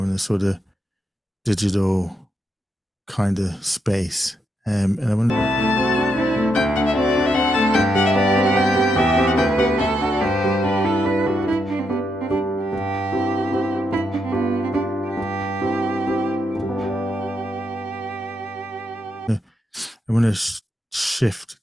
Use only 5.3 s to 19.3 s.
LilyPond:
<<
  \new Staff \with { instrumentName = "Violin" } { \time 3/4 \key g \major \tempo 4 = 145 a''2~ a''8 r8 | g''8 fis''16 e''16 d''8. e''16 fis''8 a''8 | g''8 fis''16 e''16 d''8. fis''16 g''4 | e''8. fis''16 g''8 fis''8 e''8. d''16 |
c''4 b'4 r4 | r2. | r2. | r2. |
r2. | r2. | r2. | }
  \new Staff \with { instrumentName = "Cello" } { \time 3/4 \key g \major e'4 fis'4 e'4 | d'4 fis'4 a'4 | g'2. | g'4 b'4 a'4 |
g'4 g'8 a'8 b'8 fis'8 | e'8 d'16 c'16 b8. c'16 d'8. g'16~ | g'2~ g'8 r8 | e'8 d'16 c'16 b8. c'16 d'8. g'16~ |
g'2~ g'8 r8 | g'2.~ | g'2. | }
  \new Staff \with { instrumentName = "Grand piano" } { \time 3/4 \key g \major c,8 a8 c'8 d'8 c'8 a8 | d,8 a8 c'8 d'8 c'8 a8 | g,8 g8 b8 c'8 b8 g8 | e,8 <c' g'>8 d,8 <b g'>8 d,8 <d' fis'>8 |
g,8 g8 d'8 e'8 d'8 g8 | g,4 <g d' g'>4 <g d' g'>4 | g,4 <c' e' g'>4 <c' e' g'>4 | g,4 <d' f' g'>4 <d' f' g'>4 |
g,4 <c' e' g'>4 <c' e' g'>4 | <g, g b d' g' d''>2.~ | <g, g b d' g' d''>2. | }
>>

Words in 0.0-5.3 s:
in a sort of digital kind of space. Um, and I want